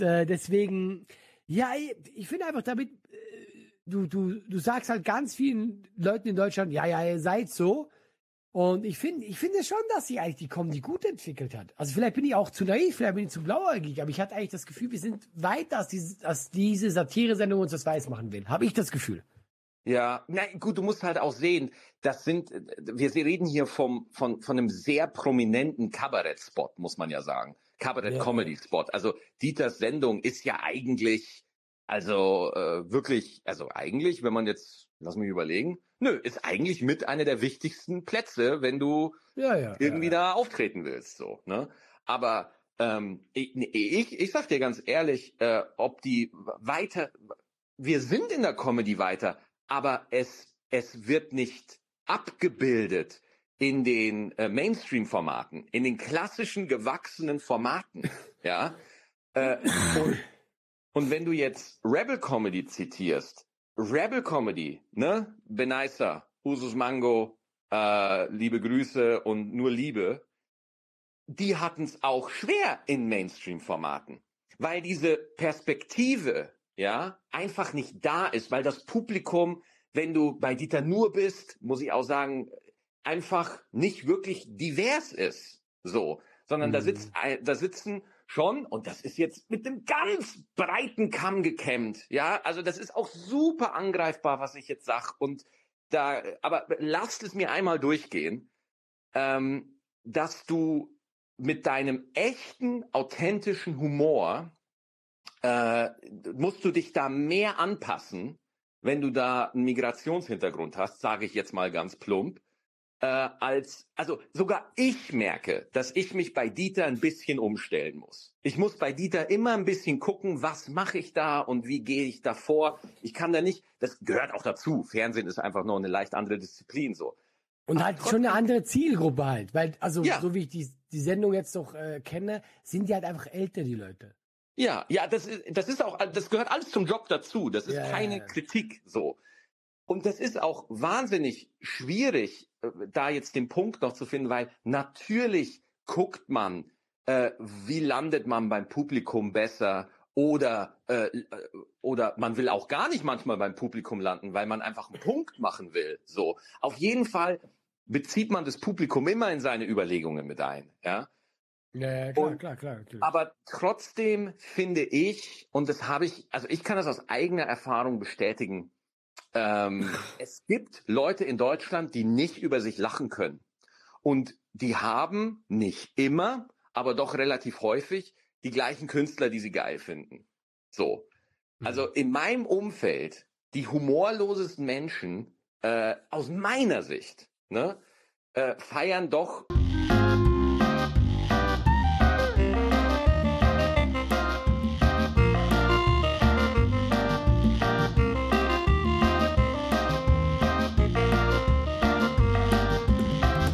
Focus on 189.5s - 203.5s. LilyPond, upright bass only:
\new Staff \with { instrumentName = "Upright bass" } { \clef bass \time 4/4 \key c \minor \tempo 4 = 171 f,,4 aes,,4 c,4 d,4 | g,,4 b,,4 c,8 ees,8 d,8 c,8 | c,2 ees,4 ees,4 | c,2 ees,4 ees,4 |
bes,,2 d,4 d,4 | g,,2 bes,,4 bes,,4 | c,2 ees,4 ees,4 | c,2 ees,4 ees,4 |
bes,,2 d,4 d,4 | g,,2 c,8 c,8 d,8 e,8 | }